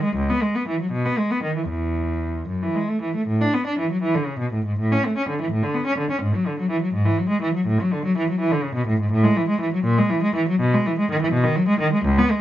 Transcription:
0.03 G#3
0.16 C#2
0.30 B3
0.42 G#3
0.55 B3
0.68 E3
0.81 F#3
0.92 B2
1.05 B3
1.18 G#3
1.31 B3
1.43 D#3
1.57 E3
1.69 E2
2.48 F#2
2.63 E3
2.75 G#3
2.89 A3
3.02 E3
3.15 A3
3.27 A2
3.41 D4
3.54 B3
3.67 D4
3.79 E3
3.91 F#3
4.02 E3
4.15 D3
4.26 C#3
4.39 B2
4.53 A2
4.66 G#2
4.79 A2
4.92 C#4
5.06 A3
5.17 C#4
5.29 D3
5.41 E3
5.52 A2
5.63 D3
5.74 B3
5.87 C#4
5.98 D3
6.11 C#4
6.22 G#2
6.35 F#3
6.47 D3
6.59 F#3
6.71 E3
6.82 F#3
6.94 G#2
7.05 E3
7.18 F#3
7.29 G#3
7.42 E3
7.54 F#3
7.67 A2
7.81 F#3
7.93 D3
8.05 F#3
8.17 E3
8.30 F#3
8.40 E3
8.52 D3
8.63 C#3
8.75 B2
8.87 A2
9.01 G#2
9.12 A2
9.24 G#3
9.37 E3
9.49 G#3
9.61 E3
9.73 F#3
9.84 A#2
9.98 G#3
10.10 E3
10.23 G#3
10.35 E3
10.48 F#3
10.60 B2
10.74 G#3
10.87 E3
10.98 G#3
11.11 D#3
11.22 E3
11.32 B2
11.44 D#3
11.56 F#3
11.68 G#3
11.80 D#3
11.93 G#3
12.05 C#2
12.18 B3
12.31 G#3

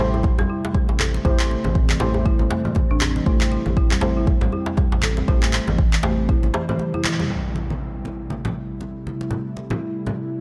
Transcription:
Already playing: C3 G3 A3 C4
0.00 A1 A3 E4 G4 C5, muted conga
0.14 E4, djembe tone
0.23 kick, high conga
0.39 A1 G3, muted conga, djembe tone, low conga
0.50 E4
0.65 djembe slap
0.74 G3, kick, muted conga, djembe tone, high conga
0.89 A1, djembe slap
1.00 A4, clap, djembe tone, high conga
1.14 muted conga
1.25 A1 A3 E4 G4 C5, kick, djembe tone, low conga
1.39 A3, clap
1.51 muted conga
1.64 A1 E3, high conga, djembe tone, low conga
1.75 kick
1.89 E3, clap, djembe tone
2.00 A1 A3 E4 G4 C5, djembe slap, muted conga, high conga, low conga
2.14 djembe tone
2.26 E4, kick
2.39 A1, muted conga, high conga
2.50 A3, djembe slap, djembe tone
2.65 E3, low conga
2.75 kick, muted conga, djembe tone, high conga
2.90 A1 D4
3.01 clap, djembe tone, high conga
3.16 E3, muted conga
3.26 A1 A3 E4 G4 C5, kick
3.41 clap, djembe tone
3.52 E4, muted conga
3.66 A1, high conga, djembe tone
3.77 E4, kick
3.91 G3, clap, djembe tone
4.01 A1 A3 E4 G4 C5, djembe slap, muted conga, high conga
4.17 E4
4.27 kick, djembe tone, high conga
4.41 A1 G3, muted conga, low conga
4.52 E4, djembe tone
4.66 djembe slap
4.77 G3, kick, muted conga, djembe tone, high conga
4.92 A1, djembe slap
5.03 A4, clap, high conga
5.17 muted conga, djembe tone
5.28 A1 A3 E4 G4 C5, kick, low conga
5.42 A3, clap, djembe tone
5.53 clap, muted conga
5.67 A1 E3, djembe tone, high conga, low conga
5.78 kick
5.93 E3, clap
6.03 A1 A3 E4 G4 C5, muted conga, djembe slap, high conga, djembe tone, low conga
6.29 E4, kick, high tom, djembe tone
6.43 A1, high tom, muted conga, high conga
6.54 E3 A3 E4 G4 C5, djembe slap, djembe tone
6.69 E3 A3 E4 G4 C5, mid tom, low conga
6.79 mid tom, muted conga, high conga
6.94 E4, djembe tone
7.04 E3, clap, mid tom, high conga
7.19 G3, mid tom, muted conga, djembe tone
7.30 C3 G3 A3 E4, impact
7.56 muted conga
7.70 high conga
8.05 muted conga, high conga
8.30 high conga
8.45 muted conga, low conga
8.81 muted conga, high conga
9.07 high conga
9.21 muted conga
9.31 low conga
9.57 muted conga
9.70 high conga, low conga
10.06 muted conga, high conga, low conga

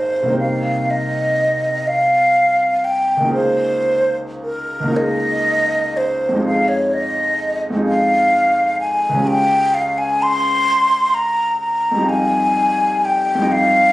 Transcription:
Already playing: G#1 A#3 D#4 G#4 C5
0.23 C2 A#3
0.30 D#4 G4
0.37 C5 F5
0.90 D#5
1.87 F5
2.84 G5
3.17 C#2 A#3
3.24 D#4 F4
3.31 G#4 C5
4.43 A#4
4.80 C#2 A#3
4.88 D#4 F4
4.95 G#4 D#5
5.97 C5
6.29 F2 G#3
6.36 D#4 F4
6.43 G#4 F5
6.68 C#5
6.94 D#5
7.70 F2 G#3
7.77 D#4 F4
7.84 G#4 F5
8.80 G#5
9.09 C#2 G#3
9.16 C#4 F4
9.23 G4 G5
9.74 F5
9.98 G#5
10.23 C6
11.14 A#5
11.60 A#5
11.91 F2 G3
11.98 D#4 F4
12.05 G4 G#5
13.05 G5
13.35 F2 G3
13.42 D#4 F4
13.49 G4 F5

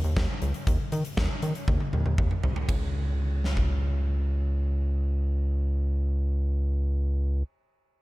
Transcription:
0.04 D#2, closed hi-hat
0.17 D#2, kick, snare
0.42 C#2, closed hi-hat
0.54 closed hi-hat
0.67 D#2, kick, closed hi-hat
0.92 D#3, closed hi-hat
1.05 closed hi-hat
1.17 D#2, kick, snare
1.42 D#3, closed hi-hat
1.55 closed hi-hat
1.68 D#2, kick, high tom
1.80 high tom
1.93 D#2, mid tom
2.06 D#2, mid tom
2.18 D#2, kick, mid tom
2.31 mid tom
2.43 C2, floor tom
2.56 floor tom
2.69 C#2, kick, ride
3.44 snare
3.57 kick

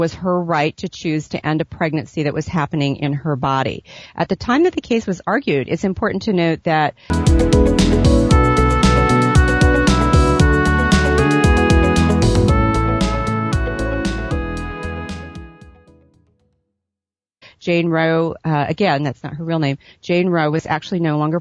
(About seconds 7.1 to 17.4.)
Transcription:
Already playing: D3 E3 G#3 B3 D4 E4 B4
7.13 closed hi-hat, shaker
7.27 E1 E4, kick, closed hi-hat, shaker
7.39 B3, closed hi-hat, shaker
7.52 E1 G#3 B3 D4 E4 G#4 B4, muted clean electric guitar stroke, kick, closed hi-hat, shaker
7.66 C#4, shaker
7.79 E1, muted clean electric guitar stroke, snare, closed hi-hat, tambourine, shaker
7.92 G#3, shaker
8.04 A1 G#3 B3 D4 E4 C#5, kick, open hi-hat
8.18 shaker
8.30 B1 B2 F#3 D4 F#4 A4 B4, kick, closed hi-hat, shaker
8.44 muted clean electric guitar stroke, shaker
8.57 B1 A3, closed hi-hat, shaker
8.70 B3, shaker
8.83 B1 A4, muted clean electric guitar stroke, snare, closed hi-hat, tambourine, shaker
8.96 C#4, shaker
9.09 B2 A3, closed hi-hat
9.22 closed hi-hat, shaker
9.35 B1 F#4, kick, closed hi-hat, shaker
9.48 B3, closed hi-hat, shaker
9.61 B1 D4 F#4 B4, muted clean electric guitar stroke, kick, closed hi-hat, shaker
9.74 C#4, shaker
9.87 B1 E4, muted clean electric guitar stroke, snare, closed hi-hat, tambourine, shaker
10.00 A3, shaker
10.13 C#2 B3 D4 F#4 B4, kick, open hi-hat
10.27 shaker
10.39 D2 D3 A3 D4 F#4 A4, kick, closed hi-hat, shaker
10.53 muted clean electric guitar stroke, shaker
10.65 D2 A3, closed hi-hat, shaker
10.79 B3, shaker
10.91 D2 F#4, muted clean electric guitar stroke, snare, closed hi-hat, tambourine, shaker
11.05 C#4, shaker
11.18 D3 A3 G#4, closed hi-hat, shaker
11.31 closed hi-hat, shaker
11.44 E2 E3 G#3 B3 E4 F#4 B4, kick, closed hi-hat, shaker
11.57 B3, closed hi-hat, shaker
11.70 E2 G#3 B3 E4 F#4 B4, muted clean electric guitar stroke, kick, closed hi-hat, shaker
11.83 C#4, shaker
11.96 E2 B3, muted clean electric guitar stroke, snare, closed hi-hat, shaker
12.09 G#3, shaker
12.22 G#1 G#3 B3 E4 F#4 B4, mid tom, open hi-hat, shaker
12.35 floor tom, shaker
12.48 A1 A2 C#3 E3 A3 C#4 E4 A4 C#5, kick, closed hi-hat
12.62 muted clean electric guitar stroke
12.74 A1 A3, closed hi-hat
12.88 B3
13.01 A1 A4, muted clean electric guitar stroke, snare, closed hi-hat
13.14 C#4
13.27 A2 A3, closed hi-hat
13.52 A1 F#4, kick, closed hi-hat
13.66 B3
13.78 A1 A3 C#4 E4 C5, muted clean electric guitar stroke, closed hi-hat
13.86 C#5
13.92 C#4
14.05 A1, muted clean electric guitar stroke, snare, closed hi-hat
14.18 A3
14.30 E1 D3 E3 G#3 B3 D4 E4 G#4 B4, kick, closed hi-hat
14.57 closed hi-hat
14.70 muted clean electric guitar stroke
14.83 E2 G#3, closed hi-hat
14.96 B3
15.09 E2, muted clean electric guitar stroke, snare, closed hi-hat
15.22 C#4
15.35 E3 G#3, kick, closed hi-hat
15.61 E2, kick, closed hi-hat, high tom
15.75 B3
15.87 E2 G#3 D4 E4 B4, muted clean electric guitar stroke, closed hi-hat, mid tom
16.01 C#4
16.14 E2, muted clean electric guitar stroke, closed hi-hat, mid tom
16.27 G#3, mid tom
16.39 D2 B3, closed hi-hat, floor tom
16.53 floor tom

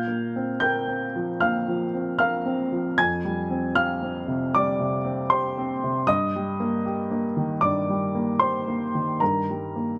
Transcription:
Already playing: A#2 F5 F6
0.08 A#3
0.36 C4
0.60 A#4 G5 G6
0.88 C4
1.16 F3
1.40 A#3 F5 F6
1.68 F3
1.94 C4
2.19 A#4 F5 F6
2.46 C4
2.72 F3
2.98 F2 G#5 G#6
3.25 G3
3.50 C4
3.75 G4 F5 F6
4.03 C4
4.28 C3
4.55 G3 D5 D6
4.80 C3
5.05 C4
5.30 G4 C5 C6
5.58 C4
5.84 C3
6.07 G2 D#5 D#6
6.36 G3
6.60 A#3
6.86 G4
7.11 A#3
7.37 D#3
7.61 G2 D5 D6
7.90 G3
8.15 A#3
8.39 G4 C5 C6
8.68 A#3
8.95 D#3
9.20 G2 A#4 A#5
9.50 G3
9.76 A#3

